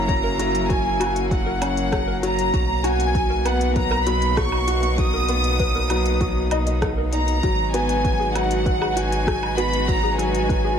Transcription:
0.00 2.51 F#1 medium
0.00 0.09 F#3 loud
0.00 2.53 F#3 medium
0.00 7.43 A#3 medium
0.00 1.61 C#4 loud
0.00 3.40 C#4 medium
0.00 2.54 E4 medium
0.00 1.00 F#4 loud
0.00 0.70 A#5 loud
0.08 0.38 F#3 medium
0.08 0.13 C#5 loud
0.08 kick loud
0.08 closed hi-hat soft
0.24 0.31 A#4 loud
0.39 0.68 F#3 loud
0.39 0.44 F#4 medium
0.39 closed hi-hat medium
0.55 closed hi-hat soft
0.69 0.99 F#3 medium
0.69 0.81 F#4 loud
0.69 1.31 G#5 loud
0.69 kick loud
0.69 closed hi-hat soft
1.00 1.05 F#4 loud
1.00 1.30 F#4 loud
1.00 closed hi-hat medium
1.00 low woodblock medium
1.16 1.23 F#5 medium
1.16 closed hi-hat soft
1.31 1.60 F#3 medium
1.31 1.36 F#4 medium
1.31 2.19 F#5 loud
1.31 kick loud
1.31 closed hi-hat soft
1.46 1.58 A#4 loud
1.61 1.91 C#4 loud
1.61 closed hi-hat medium
1.61 low woodblock medium
1.77 closed hi-hat soft
1.92 2.21 F#3 medium
1.92 1.97 C#5 loud
1.92 kick medium
1.92 cross-stick medium
1.92 closed hi-hat soft
2.08 2.15 A#4 loud
2.23 2.52 F#3 loud
2.23 2.28 F#4 medium
2.23 2.85 A#5 loud
2.23 closed hi-hat medium
2.39 closed hi-hat soft
2.54 7.40 B1 loud
2.54 7.43 B2 medium
2.54 2.83 F#3 medium
2.54 2.65 F#4 loud
2.54 kick loud
2.54 closed hi-hat soft
2.79 9.14 B3 medium
2.84 3.13 F#4 loud
2.84 2.89 F#4 loud
2.84 3.46 G#5 loud
2.84 closed hi-hat medium
2.99 3.07 F#5 medium
2.99 closed hi-hat soft
3.15 3.44 F#3 medium
3.15 10.78 D#4 medium
3.15 3.19 F#4 medium
3.15 kick loud
3.15 closed hi-hat soft
3.30 3.41 A#4 loud
3.45 3.74 B3 loud
3.45 3.76 F#5 loud
3.45 closed hi-hat medium
3.45 low woodblock medium
3.61 closed hi-hat soft
3.76 4.05 F#3 medium
3.76 3.80 B4 loud
3.76 4.05 A#5 loud
3.76 kick loud
3.76 closed hi-hat soft
3.91 3.99 A#4 loud
3.91 low woodblock medium
4.06 4.36 F#3 loud
4.06 4.11 F#4 medium
4.06 4.37 B5 loud
4.06 closed hi-hat medium
4.22 closed hi-hat soft
4.37 4.66 F#3 medium
4.37 4.49 F#4 loud
4.37 4.98 C#6 loud
4.37 kick medium
4.37 cross-stick medium
4.37 closed hi-hat soft
4.52 low woodblock medium
4.68 4.72 F#4 loud
4.68 4.97 F#4 loud
4.68 closed hi-hat medium
4.83 4.91 F#5 medium
4.83 closed hi-hat soft
4.98 5.27 F#3 medium
4.98 5.03 F#4 medium
4.98 6.82 D#6 loud
4.98 kick loud
4.98 closed hi-hat soft
5.14 5.25 A#4 loud
5.29 5.58 B3 loud
5.29 closed hi-hat medium
5.44 closed hi-hat soft
5.59 5.89 F#3 medium
5.59 5.64 B4 loud
5.59 kick loud
5.59 closed hi-hat soft
5.75 5.83 A#4 loud
5.90 6.19 F#3 medium
5.90 5.95 F#4 medium
5.90 closed hi-hat medium
5.90 low woodblock medium
6.06 closed hi-hat soft
6.20 6.50 F#3 medium
6.20 6.32 F#4 loud
6.20 kick medium
6.20 closed hi-hat soft
6.51 6.69 D#4 medium
6.51 6.59 D#5 loud
6.51 closed hi-hat medium
6.51 low woodblock medium
6.67 6.74 D#5 medium
6.67 closed hi-hat soft
6.82 7.11 F#3 medium
6.82 6.94 F#5 loud
6.82 kick loud
6.82 cross-stick medium
6.82 closed hi-hat soft
6.98 7.09 A#4 medium
7.13 7.42 D#4 medium
7.13 7.70 A#5 loud
7.13 closed hi-hat medium
7.28 closed hi-hat soft
7.43 10.78 G#1 medium
7.43 7.72 F#3 medium
7.43 10.78 G#3 medium
7.43 7.55 F#4 loud
7.43 kick loud
7.43 closed hi-hat soft
7.63 10.78 F#4 medium
7.74 8.03 B3 loud
7.74 7.78 F#4 loud
7.74 8.35 G#5 loud
7.74 closed hi-hat medium
7.89 7.97 F#5 medium
7.89 closed hi-hat soft
8.04 8.34 F#3 medium
8.04 8.09 F#4 medium
8.04 kick loud
8.04 closed hi-hat soft
8.20 8.31 G#4 loud
8.35 8.64 F#3 loud
8.35 10.78 B4 medium
8.35 8.97 F#5 loud
8.35 closed hi-hat medium
8.35 low woodblock medium
8.51 closed hi-hat soft
8.66 8.95 F#3 medium
8.66 8.70 B4 loud
8.66 kick loud
8.66 closed hi-hat soft
8.81 8.89 G#4 loud
8.81 low woodblock medium
8.96 9.25 F#4 loud
8.96 9.01 F#4 medium
8.96 9.58 G#5 loud
8.96 closed hi-hat medium
9.12 closed hi-hat soft
9.27 9.56 F#3 medium
9.27 9.39 F#4 loud
9.27 kick loud
9.27 cross-stick medium
9.27 closed hi-hat soft
9.43 low woodblock medium
9.57 9.87 B3 loud
9.57 9.62 F#4 loud
9.57 9.89 B5 loud
9.57 closed hi-hat medium
9.73 9.80 F#5 medium
9.73 closed hi-hat soft
9.88 10.17 F#3 medium
9.88 9.93 F#4 medium
9.88 10.19 A#5 loud
9.88 kick loud
9.88 closed hi-hat soft
10.03 10.15 G#4 loud
10.18 10.48 F#3 loud
10.18 10.78 G#5 loud
10.18 closed hi-hat medium
10.35 closed hi-hat soft
10.49 10.78 F#3 medium
10.49 10.54 B4 loud
10.49 kick loud
10.49 closed hi-hat soft
10.65 10.72 G#4 loud

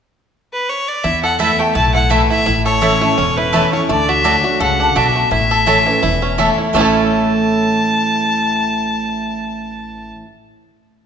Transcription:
0.53 0.70 B4 medium
0.69 0.90 C#5 medium
0.88 1.05 D5 medium
1.04 1.72 E2 medium
1.04 1.49 E2 medium
1.04 1.39 E4 medium
1.04 1.23 E5 loud
1.23 2.64 A4 medium
1.23 1.38 F#5 medium
1.39 1.73 E3 medium
1.39 1.49 A3 medium
1.39 1.74 A3 medium
1.39 1.74 B3 loud
1.39 1.50 E4 medium
1.39 1.74 E4 medium
1.39 1.50 B4 medium
1.39 1.61 E5 medium
1.39 1.50 A5 loud
1.59 2.10 A3 medium
1.59 1.75 G5 medium
1.75 2.20 B1 medium
1.75 2.43 A2 medium
1.75 1.94 E4 medium
1.75 1.93 A5 loud
1.94 2.29 E4 medium
1.94 2.12 F#5 medium
2.10 2.44 E3 medium
2.10 2.20 A3 medium
2.10 2.45 A3 medium
2.10 3.01 A3 medium
2.10 2.45 B3 medium
2.10 2.20 E4 medium
2.10 2.45 E4 loud
2.10 2.21 B4 medium
2.10 2.29 E5 medium
2.10 2.21 A5 medium
2.30 2.45 E4 medium
2.30 2.63 E5 loud
2.46 2.91 A1 medium
2.46 3.14 A2 medium
2.46 2.81 E4 medium
2.65 4.06 A4 medium
2.65 3.39 C#5 loud
2.81 3.00 E3 medium
2.81 2.92 A3 medium
2.81 3.01 A3 medium
2.81 3.01 C#4 loud
2.81 2.92 E4 medium
2.81 3.33 E4 medium
2.81 3.00 E4 medium
2.81 2.92 C#5 loud
2.81 2.92 A5 loud
3.01 3.53 A3 medium
3.01 3.18 C#4 soft
3.01 3.17 E4 medium
3.18 3.63 E1 medium
3.18 3.86 E2 medium
3.18 3.69 C#4 medium
3.37 3.86 E4 medium
3.37 3.73 B4 loud
3.52 3.72 E3 medium
3.52 3.63 A3 medium
3.52 3.89 A3 medium
3.52 3.73 A3 medium
3.52 3.73 C#4 loud
3.52 3.63 E4 medium
3.52 3.72 E4 loud
3.52 3.63 C#5 medium
3.52 3.63 A5 loud
3.73 3.89 C#4 medium
3.73 3.90 C#4 soft
3.73 3.88 E4 medium
3.73 3.88 C#5 medium
3.89 4.34 D2 medium
3.89 4.23 D3 medium
3.89 5.15 A3 medium
3.89 4.11 D5 medium
4.09 4.43 F#4 medium
4.09 4.61 E5 loud
4.24 4.43 D3 medium
4.24 4.76 F#3 medium
4.24 4.34 A3 loud
4.24 4.44 A3 medium
4.24 4.44 D4 loud
4.24 4.34 F#4 medium
4.24 4.43 F#4 medium
4.24 4.35 D5 medium
4.24 4.35 A5 medium
4.44 4.61 D4 soft
4.44 4.59 F#4 medium
4.44 4.93 F#4 medium
4.60 4.91 C#2 medium
4.60 4.94 C#3 medium
4.60 5.51 A4 medium
4.60 4.99 F#5 medium
4.80 5.28 D4 medium
4.95 5.26 B1 medium
4.95 5.30 B2 medium
4.95 5.06 A3 medium
4.95 5.06 F#4 medium
4.95 5.31 F#4 medium
4.95 5.06 D5 medium
4.95 5.32 E5 medium
4.95 5.06 A5 medium
5.16 5.67 A3 medium
5.31 5.76 A1 medium
5.31 5.99 A2 medium
5.31 5.83 E4 medium
5.31 6.55 E5 loud
5.51 6.00 A4 medium
5.66 5.86 E3 medium
5.66 5.77 A3 medium
5.66 6.19 A3 medium
5.66 5.86 A3 medium
5.66 5.87 C#4 medium
5.66 5.77 E4 loud
5.66 5.85 E4 loud
5.66 5.77 C#5 loud
5.66 5.77 A5 loud
5.86 6.35 E3 medium
5.86 6.03 C#4 soft
5.86 6.02 E4 medium
6.03 6.48 E1 medium
6.03 6.71 E2 medium
6.03 6.54 E4 medium
6.22 6.71 C#4 medium
6.38 6.73 E3 medium
6.38 6.48 A3 medium
6.38 6.73 A3 medium
6.38 6.73 C#4 medium
6.38 6.48 E4 medium
6.38 6.74 E4 medium
6.38 6.74 A4 medium
6.38 6.48 C#5 medium
6.38 6.49 A5 medium
6.58 6.74 E4 medium
6.73 10.11 A1 medium
6.73 10.23 A2 medium
6.73 10.25 E3 medium
6.73 10.23 A3 medium
6.73 10.12 A3 medium
6.73 10.25 A3 medium
6.73 10.26 C#4 medium
6.73 10.13 C#4 medium
6.73 10.24 E4 medium
6.73 10.25 C#5 medium
6.73 10.12 A5 loud
6.73 10.26 A5 loud
6.77 10.27 E4 medium
6.77 10.16 E4 medium
6.77 10.18 A4 medium

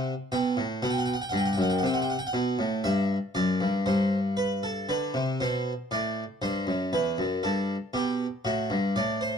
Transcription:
0.00 0.13 C3 medium
0.00 0.13 F#5 medium
0.32 0.57 B2 medium
0.32 0.63 G5 medium
0.57 0.82 A2 medium
0.82 1.14 B2 medium
0.82 0.91 F#5 medium
0.91 0.99 G5 medium
0.98 1.07 F#5 medium
1.06 1.14 G5 medium
1.14 1.22 F#5 medium
1.22 1.30 G5 medium
1.29 1.57 G2 medium
1.29 1.38 F#5 medium
1.37 1.46 G5 medium
1.45 1.54 F#5 medium
1.53 1.62 G5 medium
1.58 1.83 F#2 medium
1.62 1.70 F#5 medium
1.70 1.78 G5 medium
1.79 1.87 F#5 medium
1.83 2.15 C3 medium
1.83 1.94 G5 medium
1.94 2.02 F#5 medium
2.02 2.11 G5 medium
2.10 2.19 F#5 medium
2.19 2.27 G5 medium
2.27 2.83 F#5 medium
2.33 2.59 B2 medium
2.59 2.84 A2 medium
2.84 3.16 G2 medium
2.84 3.16 E5 medium
3.35 3.60 F#2 medium
3.35 3.67 D5 medium
3.61 3.85 G2 medium
3.86 4.85 G2 medium
3.86 4.18 C5 medium
4.37 4.62 B4 medium
4.63 4.88 A4 medium
4.89 5.14 D3 medium
4.89 5.21 B4 medium
5.14 5.39 C3 medium
5.40 5.72 B2 medium
5.40 5.72 C5 medium
5.91 6.23 A2 medium
5.91 6.23 D5 medium
6.42 6.67 G2 medium
6.42 6.73 C5 medium
6.67 6.92 F#2 medium
6.93 7.18 E2 medium
6.93 7.25 B4 medium
7.18 7.43 F#2 medium
7.43 7.75 G2 medium
7.43 7.75 A4 medium
7.94 8.25 B2 medium
7.94 8.26 G4 medium
8.45 8.70 A2 medium
8.45 8.76 F#4 medium
8.70 8.95 G2 medium
8.96 9.37 A2 medium
8.96 9.21 D5 medium
9.21 9.37 C5 medium

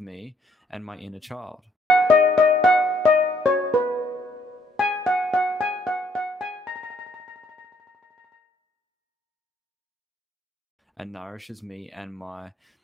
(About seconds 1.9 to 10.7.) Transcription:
1.90 2.12 F#5 medium
2.10 2.35 D#5 medium
2.38 2.63 D#5 medium
2.64 3.07 F#5 medium
3.05 3.42 D#5 medium
3.46 3.58 C#5 medium
3.74 4.50 B4 medium
4.79 5.07 G#5 medium
5.06 5.32 F#5 medium
5.34 5.58 F#5 medium
5.61 5.88 G#5 medium
5.87 5.99 F#5 medium
6.15 6.42 F#5 medium
6.41 6.69 G#5 medium
6.67 6.74 A#5 medium
6.76 6.82 A#5 medium
6.83 6.89 A#5 medium
6.90 6.97 A#5 medium
6.99 7.05 A#5 medium
7.06 7.13 A#5 medium
7.14 7.19 A#5 medium
7.20 7.27 A#5 soft
7.28 7.35 A#5 medium
7.36 7.42 A#5 soft
7.43 7.48 A#5 medium
7.49 7.57 A#5 medium
7.58 7.63 A#5 medium
7.64 7.71 A#5 soft
7.72 7.79 A#5 medium
7.80 7.86 A#5 soft
7.87 7.93 A#5 medium
7.95 8.01 A#5 soft
8.03 8.09 A#5 medium
8.10 8.17 A#5 soft
8.18 8.23 A#5 medium
8.24 8.31 A#5 medium
8.32 8.40 A#5 medium

